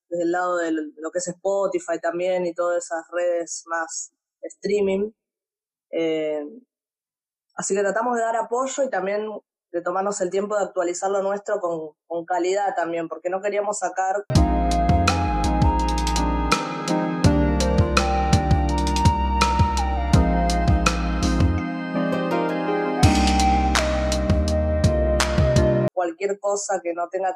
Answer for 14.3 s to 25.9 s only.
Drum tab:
CC |------------------------------------------------------------------------------------------------|------------------------------------------------------------------------------------------------|------------------------------------------------------------------------------------------------|x-----------------------------------------------------------------------------------------------|
HH |x-----------x-----------x-----------x-----------x--x--x--x--x-----------x-----------x-----------|x-----------x-----------x-----------x-----------x--x--x--x--x-----------x-----------x-----------|x-----------x-----------x-----------o-----------------------------------------------------------|x---x---x---x-----------x-----------x-----------x-----------x-----------x-----------x-----------|
CP |------------------------------------------------------------------------------------------------|------------------------------------------------------------------------------------------------|------------------------------------------------------------------------------------------------|------------------------x-----------------------------------------------x-----------------------|
SD |------------------------r-----------------------------------------------r-----------------------|------------------------r-----------------------------------------------r-----------------------|------------------------r-----------------------------------------------------------------------|------------------------------------------------------------------------------------------------|
BD |o-----------------o-----------------------o-----------------------------------------------------|o-----------------o-----------------o-----o-----------------o-----------------o-----------------|o-----------------o-----------------------o-----------------------------------------------------|o-----------------------------------------o-----------------o-----------------o-----o-----------|